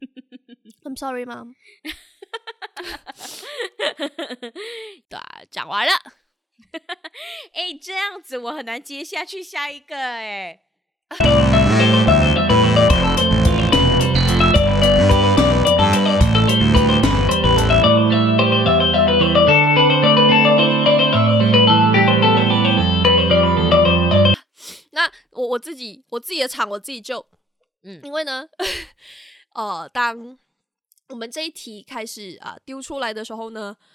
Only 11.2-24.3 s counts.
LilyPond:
<<
  \new Staff \with { instrumentName = "Clean electric guitar" } { \time 6/8 \key a \minor \tempo 4. = 73 d''16 c''16 e''8 c''16 c''16 e''16 c''16 e''16 b'16 c''16 d''16 | c''16 a'16 c''8 b'16 c''16 b'8 c''16 b'16 a'16 e''16 | d''16 b'16 d''8 b'16 b'16 d''16 b'16 d''16 a'16 b'16 d''16 | c''16 a'16 c''8 b'16 c''16 b'8 c''16 b'16 a'16 e''16 |
d''16 c''16 e''8 c''16 c''16 e''16 c''16 e''16 b'16 c''16 d''16 | a'8 b'16 c''16 d''16 b'16 a'16 d''16 c''8 d''16 c''16 | e''16 d''16 c''16 b'16 a'8 g'16 c''16 a'16 c''16 b'16 c''16 | a'8 b'16 c''16 d''16 b'16 a'16 d''16 c''8 d''16 c''16 | }
  \new Staff \with { instrumentName = "Clean electric guitar" } { \clef bass \time 6/8 \key a \minor << { g8 g8 g'4 g4 | r8 a8 f'4 g16 a8. | r8 b8 g'2 | r8 g8 g'4 g4~ |
g8 g8 g'4 g4 | r8 c'4 c'8 e'8 e'8~ | e'8 g4 g8 b8 g'8 | r8 g2~ g8 | } \\ { a,4. e,4 e8 | f,4. c4 f8 | g,4. e,8 f,8 g,8 | a,4. e,4 e8 |
a,4. e,4 e8 | d4 a2 | a,4 e2 | f,4 f8 e,8 f,8 g,8 | } >> }
  \new Staff \with { instrumentName = "Fingered electric bass" } { \clef bass \time 6/8 \key a \minor c,8. a,8. d,8 r16 a,8. | f,,8 r16 a,,8. e,,8 r16 f,,8. | g,,8. g,8. b,,8 r16 g,8. | a,,8 r16 d,8. g,,8 r16 a,,8. |
r2. | r2. | r2. | r2. | }
  \new DrumStaff \with { instrumentName = "Drums" } \drummode { \time 6/8 r4. r4. | <hh bd>8 hh8 <hh bd>8 <hh sn>8 hh8 hh8 | <hh bd>8 hh8 <hh bd>8 <hh sn>8 hh8 hh8 | <hh bd>8 hh8 <hh bd>8 <hh sn>8 hh8 hh8 |
r4. r4. | r4. r4. | r4. r4. | r4. r4. | }
>>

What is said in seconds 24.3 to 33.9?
那我我自己我自己的场我自己就嗯，因为呢，呃，当我们这一题开始啊、呃、丢出来的时候呢，